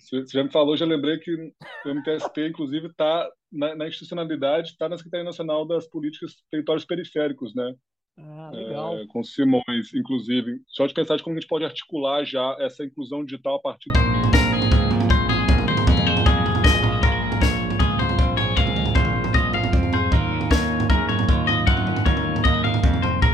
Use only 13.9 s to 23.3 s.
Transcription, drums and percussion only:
13.95 kick, floor tom
14.24 floor tom
14.33 kick, snare
14.62 floor tom
14.71 kick, floor tom
14.91 floor tom
15.00 floor tom
15.10 kick
15.30 floor tom
15.48 kick, floor tom
15.58 floor tom
15.68 mid tom
15.77 floor tom
15.87 kick, floor tom, mid tom
15.97 mid tom
16.17 floor tom
16.26 kick, floor tom
16.46 floor tom
16.55 floor tom
16.64 kick, snare
16.84 floor tom
17.03 kick, floor tom
17.32 floor tom
17.42 kick, snare
17.70 floor tom
17.80 kick, floor tom
18.00 floor tom
18.09 floor tom
18.19 kick
18.38 floor tom
18.57 kick, floor tom
18.67 floor tom
18.76 mid tom
18.86 floor tom
18.95 kick, floor tom, mid tom
19.05 mid tom
19.24 floor tom
19.34 kick, floor tom
19.53 floor tom
19.64 floor tom
19.73 kick, mid tom
19.83 floor tom
19.93 floor tom
20.12 kick, floor tom
20.41 floor tom
20.51 kick, snare
20.80 floor tom
20.90 kick, floor tom
21.09 floor tom
21.19 floor tom
21.29 kick
21.49 floor tom
21.67 kick, floor tom
21.77 floor tom
21.87 mid tom
21.96 floor tom
22.06 kick, floor tom, mid tom
22.17 mid tom
22.36 floor tom
22.45 kick, floor tom
22.65 floor tom
22.74 floor tom
22.83 kick, mid tom
22.93 floor tom
23.03 floor tom
23.22 kick, floor tom

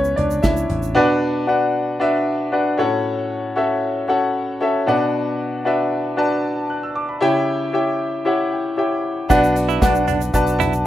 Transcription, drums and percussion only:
0.04 shaker
0.17 closed hi-hat, floor tom
0.31 shaker
0.43 kick, snare, closed hi-hat, shaker
0.57 shaker
0.70 closed hi-hat, floor tom
0.83 shaker
9.30 kick, closed hi-hat, shaker
9.44 shaker
9.56 closed hi-hat, shaker
9.70 shaker
9.82 kick, snare, closed hi-hat, shaker
9.95 shaker
10.08 closed hi-hat, floor tom, shaker
10.21 closed hi-hat, shaker
10.34 kick, closed hi-hat, shaker
10.47 closed hi-hat, shaker
10.60 closed hi-hat, floor tom, shaker
10.73 shaker

